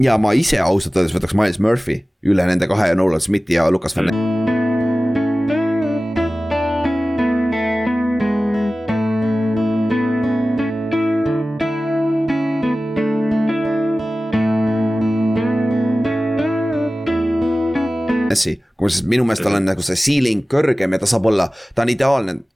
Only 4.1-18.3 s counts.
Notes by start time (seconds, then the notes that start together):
Already playing: A2 A3 C#4
4.12 E4
4.47 A3 B3
4.80 C#4
5.15 A3 C#4
5.48 C#4 E4
5.82 E4
6.16 E2 E4
6.50 B3 D4
6.84 C#4 E4
7.18 A3 B3
7.52 A3 B3
7.87 B3
8.20 G#3 B3
8.54 E4
8.88 A2 A3 E4
9.22 C#4
9.57 E4
9.90 A3 B3
10.23 C#4
10.58 A3 C#4
10.92 C#4 E4
11.26 D3
11.60 D3 E4
12.28 C#4 E4
12.63 A3 B3
12.96 A3 D4
13.31 A3
13.49 E4
13.65 D4
13.99 E4
14.33 A2 A3 E4
14.67 C#4
15.01 E4
15.36 A3 B3
15.71 C#4
16.05 A3 C#4
16.39 C#4 E4
16.73 E4
17.06 E2 E4
17.42 B3
17.75 C#4 E4
18.09 A3 B3